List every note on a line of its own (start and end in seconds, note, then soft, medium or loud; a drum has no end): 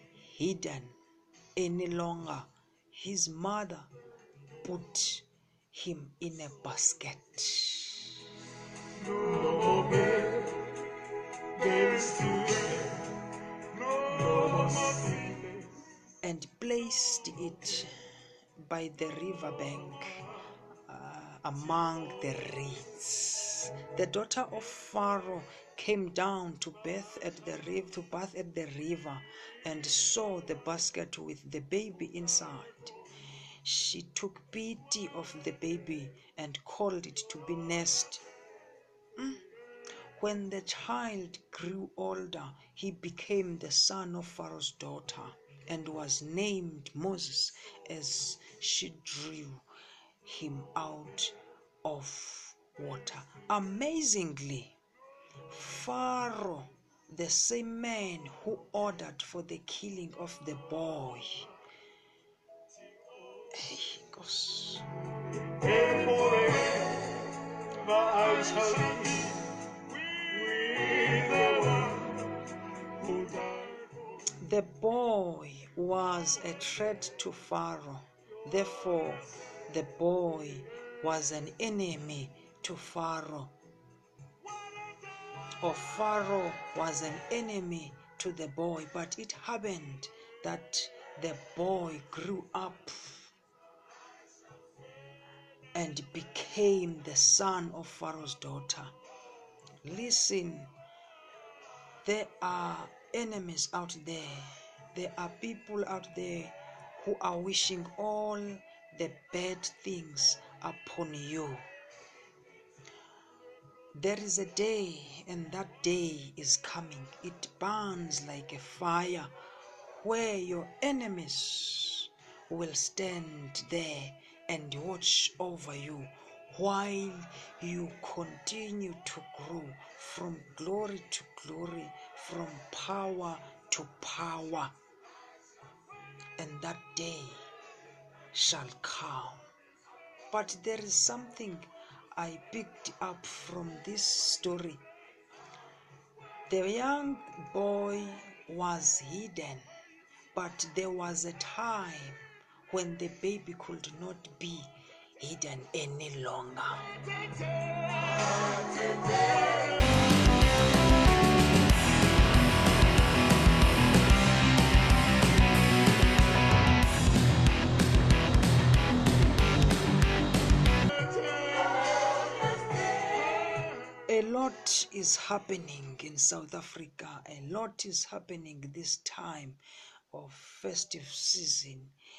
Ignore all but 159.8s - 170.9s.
159.80 159.99 G1 loud
159.80 160.40 G2 loud
159.80 160.39 D3 loud
159.80 160.40 G3 loud
159.80 160.10 C4 medium
159.93 crash medium
160.10 160.20 G2 medium
160.10 snare loud
160.10 crash medium
160.26 160.36 E2 loud
160.26 160.46 B3 medium
160.26 kick medium
160.26 crash medium
160.40 160.52 C2 medium
160.40 161.04 C3 medium
160.40 161.05 G3 loud
160.40 161.05 C4 loud
160.40 kick loud
160.40 crash loud
160.44 160.75 C4 medium
160.58 160.68 C2 loud
160.58 crash medium
160.73 160.84 C2 loud
160.73 160.89 E4 loud
160.73 snare loud
160.73 crash medium
160.89 161.00 C3 loud
160.89 161.05 E4 loud
160.89 kick medium
160.89 crash medium
161.05 161.16 D2 loud
161.05 161.69 D3 loud
161.05 161.69 A3 loud
161.05 161.70 D4 loud
161.05 161.51 F#4 loud
161.05 kick loud
161.05 snare medium
161.22 161.32 D2 loud
161.22 snare medium
161.38 161.49 D2 medium
161.38 snare loud
161.54 161.65 F#2 medium
161.54 snare loud
161.69 161.81 E1 loud
161.69 161.86 E2 medium
161.69 161.85 B2 loud
161.69 161.85 E3 loud
161.69 kick loud
161.69 crash loud
161.86 161.97 E1 medium
161.86 162.01 E2 medium
161.86 162.00 B2 loud
161.86 162.02 E3 loud
162.01 162.13 E1 medium
162.01 162.17 E2 medium
162.01 162.17 B2 loud
162.01 162.18 E3 loud
162.01 snare loud
162.01 open hi-hat medium
162.18 162.29 E1 loud
162.18 162.32 E2 medium
162.18 162.32 B2 medium
162.18 162.34 E3 loud
162.18 kick medium
162.33 162.45 G1 loud
162.33 162.50 E2 loud
162.33 162.49 B2 loud
162.33 162.49 E3 loud
162.33 kick loud
162.33 open hi-hat medium
162.49 162.62 E1 medium
162.49 162.64 E2 medium
162.49 162.64 B2 medium
162.49 162.66 E3 loud
162.65 162.78 E1 medium
162.65 162.82 E2 medium
162.65 162.82 B2 medium
162.65 162.82 E3 medium
162.65 snare loud
162.65 open hi-hat medium
162.82 162.93 E1 loud
162.82 162.96 E2 medium
162.82 162.97 B2 medium
162.82 162.98 E3 loud
162.82 kick medium
162.98 163.09 E1 loud
162.98 163.14 E2 medium
162.98 163.14 B2 medium
162.98 163.14 E3 loud
162.98 kick loud
162.98 open hi-hat medium
163.14 163.26 E2 loud
163.14 163.29 E2 medium
163.14 163.29 B2 medium
163.14 163.30 E3 medium
163.30 163.42 D2 loud
163.30 163.46 E2 medium
163.30 163.46 B2 medium
163.30 163.45 E3 loud
163.30 snare loud
163.30 open hi-hat medium
163.46 163.57 E2 loud
163.46 163.60 E2 medium
163.46 163.60 B2 medium
163.46 163.61 E3 loud
163.46 kick medium
163.61 163.73 E1 medium
163.61 163.77 E2 medium
163.61 163.77 B2 loud
163.61 163.76 E3 loud
163.61 kick loud
163.61 open hi-hat medium
163.77 163.89 E1 loud
163.77 163.92 E2 medium
163.77 163.93 B2 medium
163.77 163.93 E3 medium
163.93 164.05 B1 medium
163.93 164.09 E2 medium
163.93 164.09 B2 medium
163.93 164.09 E3 medium
163.93 snare loud
163.93 open hi-hat medium
164.09 164.21 C2 medium
164.09 164.25 C3 medium
164.09 164.25 G3 loud
164.09 164.24 C4 loud
164.09 kick loud
164.09 crash loud
164.26 164.37 C2 loud
164.26 164.40 C3 medium
164.26 164.40 G3 loud
164.26 164.41 C4 loud
164.41 164.53 C2 loud
164.41 164.58 C3 medium
164.41 164.58 G3 medium
164.41 164.57 C4 medium
164.58 164.69 C2 medium
164.58 164.73 C3 medium
164.58 164.73 G3 medium
164.58 164.74 C4 loud
164.58 snare loud
164.58 open hi-hat medium
164.74 164.85 C2 loud
164.74 164.90 C3 medium
164.74 164.90 G3 medium
164.74 164.89 C4 loud
164.74 kick medium
164.90 165.01 E2 medium
164.90 165.05 C3 medium
164.90 165.05 G3 medium
164.90 165.06 C4 loud
164.90 kick loud
164.90 open hi-hat medium
165.06 165.17 C2 medium
165.06 165.22 C3 medium
165.06 165.22 G3 medium
165.06 165.22 C4 medium
165.22 165.33 A#1 loud
165.22 165.38 C3 medium
165.22 165.38 G3 medium
165.22 165.38 C4 medium
165.22 snare loud
165.22 open hi-hat medium
165.38 165.49 B1 loud
165.38 165.55 B2 medium
165.38 165.54 F#3 loud
165.38 165.54 B3 loud
165.38 kick loud
165.54 165.65 B1 loud
165.54 165.70 B2 medium
165.54 165.70 F#3 medium
165.54 165.71 B3 loud
165.54 open hi-hat medium
165.70 165.81 B2 loud
165.70 165.87 B2 medium
165.70 165.86 F#3 medium
165.70 165.86 B3 loud
165.86 165.98 A2 medium
165.86 166.01 B2 medium
165.86 166.02 F#3 medium
165.86 166.02 B3 loud
165.86 snare loud
165.86 open hi-hat medium
166.02 166.17 B2 medium
166.02 166.13 B2 medium
166.02 166.17 F#3 medium
166.02 166.17 B3 loud
166.02 kick medium
166.18 166.29 B1 loud
166.18 166.34 B2 medium
166.18 166.34 F#3 loud
166.18 166.34 B3 loud
166.18 kick loud
166.18 snare medium
166.35 166.46 B1 loud
166.35 166.49 B2 medium
166.35 166.49 F#3 medium
166.35 166.49 B3 medium
166.50 166.62 B1 medium
166.50 166.64 B2 medium
166.50 166.65 F#3 medium
166.50 166.65 B3 loud
166.50 mid tom medium
166.65 166.81 B2 medium
166.65 166.77 B2 medium
166.65 166.81 F#3 medium
166.65 166.81 B3 loud
166.65 floor tom loud
166.82 166.98 E1 medium
166.82 166.96 E2 medium
166.82 166.97 B2 loud
166.82 166.98 E3 loud
166.82 kick loud
166.82 crash loud
166.82 crash medium
166.97 167.14 E1 medium
166.97 167.12 E2 medium
166.97 167.13 B2 medium
167.07 kick medium
167.14 167.30 E1 medium
167.14 167.29 E2 medium
167.14 167.29 B2 medium
167.14 snare loud
167.14 crash medium
167.30 167.45 E2 medium
167.30 167.46 E2 medium
167.30 167.45 B2 medium
167.46 167.77 E1 loud
167.46 167.61 E2 loud
167.46 167.61 B2 loud
167.46 167.62 E3 loud
167.46 kick loud
167.46 crash medium
167.62 167.77 E2 medium
167.62 167.77 B2 medium
167.78 167.94 E1 medium
167.78 167.93 E2 medium
167.78 167.93 B2 medium
167.78 snare loud
167.78 crash medium
167.94 168.10 E1 medium
167.94 168.09 E2 medium
167.94 168.09 B2 medium
167.94 kick medium
168.10 168.26 E1 loud
168.10 168.25 E2 medium
168.10 168.25 B2 medium
168.10 168.26 E3 loud
168.10 kick loud
168.10 crash medium
168.26 168.42 E1 loud
168.26 168.41 E2 medium
168.26 168.41 B2 medium
168.34 kick medium
168.43 168.58 E1 loud
168.43 168.58 E2 medium
168.43 168.57 B2 medium
168.43 snare loud
168.43 crash medium
168.59 168.73 E2 loud
168.59 168.73 E2 medium
168.59 168.74 B2 medium
168.74 169.04 E1 loud
168.74 168.89 E2 medium
168.74 168.89 B2 loud
168.74 168.90 E3 loud
168.74 kick loud
168.74 crash medium
168.90 169.05 E2 medium
168.90 169.05 B2 medium
169.06 169.22 E1 medium
169.06 169.21 E2 medium
169.06 169.21 B2 medium
169.06 snare loud
169.06 crash medium
169.22 169.38 F#1 medium
169.22 169.37 E2 medium
169.22 169.37 B2 medium
169.22 kick medium
169.38 169.54 G1 loud
169.38 169.53 G2 medium
169.38 169.53 D3 loud
169.38 169.54 G3 loud
169.38 kick loud
169.38 crash medium
169.54 169.70 G1 medium
169.54 169.69 G2 medium
169.54 169.69 D3 medium
169.62 kick medium
169.70 169.86 G1 medium
169.70 169.85 G2 medium
169.70 169.85 D3 medium
169.70 snare loud
169.70 crash medium
169.87 170.01 G2 medium
169.87 170.02 G2 loud
169.87 170.01 D3 medium
170.02 170.33 G1 medium
170.02 170.17 G2 loud
170.02 170.18 D3 loud
170.02 170.18 G3 loud
170.02 kick loud
170.02 crash medium
170.18 170.33 G2 medium
170.18 170.33 D3 medium
170.34 170.49 G1 medium
170.34 170.49 G2 medium
170.34 170.49 D3 medium
170.34 snare loud
170.34 crash medium
170.50 170.66 G1 medium
170.50 170.65 G2 medium
170.50 170.65 D3 medium
170.50 kick medium
170.66 170.82 B1 medium
170.66 170.80 B2 loud
170.66 170.80 F#3 medium
170.66 170.82 B3 loud
170.66 kick loud
170.66 crash medium
170.81 170.89 B1 medium
170.81 170.89 B2 medium
170.81 170.89 F#3 medium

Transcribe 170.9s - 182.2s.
A lot is happening in South Africa. A lot is happening this time of festive season.